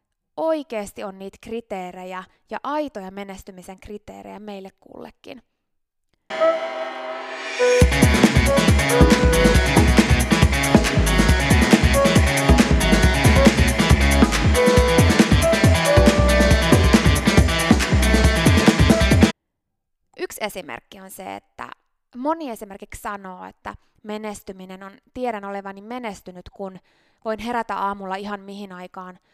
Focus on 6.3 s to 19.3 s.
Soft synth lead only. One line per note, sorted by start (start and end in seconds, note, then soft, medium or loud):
6.40 6.50 E5 medium
7.59 7.81 B4 medium
8.46 8.57 C#5 medium
8.89 9.50 B4 loud
11.93 12.04 C#5 medium
13.36 13.46 C#5 medium
14.55 14.98 B4 loud
15.42 15.52 E5 medium
15.85 16.46 D5 loud
18.90 19.00 E5 medium